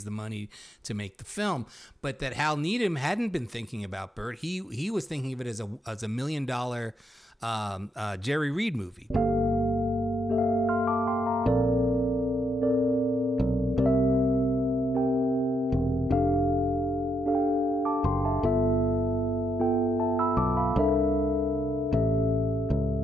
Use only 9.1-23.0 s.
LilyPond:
<<
  \new Staff \with { instrumentName = "Tine electric piano" } { \time 6/8 \key g \dorian \tempo 4. = 52 << { r2 <c''' f'''>16 <a'' d'''>16 <g'' c'''>16 <f'' bes''>16~ | <f'' bes''>16 r2 r8. | r2. | r2 r16 <a'' d'''>16 <g'' c'''>16 <e'' a''>16~ |
<e'' a''>16 r4. r16 <e'' a''>16 <b'' e'''>16 <a'' d'''>16 <f'' b''>16~ | <f'' b''>16 r2 r8. | } \\ { <bes g' a' f''>4 r8 <bes g' a' e'' f''>4 r8 | <c' a' bes' d''>4 r8 <c' a' bes' d''>4 r8 | <c' g' bes' d'' e''>4 r8 <c' g' bes' g''>4 r8 | <d' g' a' f''>4 r8 <d' g' a' f'' g''>4 r8 |
<b f' a' e''>4 r8 <b f' a' g''>4 r8 | <d' a' bes' e''>4 r8 <cis' g' a' e''>4 r8 | } >> }
  \new Staff \with { instrumentName = "Tine electric piano" } { \clef bass \time 6/8 \key g \dorian g,4. r4. | bes,4. r4. | c4. r4. | r2. |
g,4. r4. | c4. a,4. | }
  \new Staff \with { instrumentName = "Fingered electric bass" } { \clef bass \time 6/8 \key g \dorian g,,2~ g,,8 a,,8 | bes,,2~ bes,,8 b,,8 | c,2~ c,8 e,,8 | f,,2~ f,,8 ges,,8 |
g,,2~ g,,8 b,,8 | c,4. a,,4 cis,8 | }
>>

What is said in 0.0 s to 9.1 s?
the money to make the film. But that Hal Needham hadn't been thinking about Burt. He he was thinking of it as a as a million dollar um, uh, Jerry Reed movie.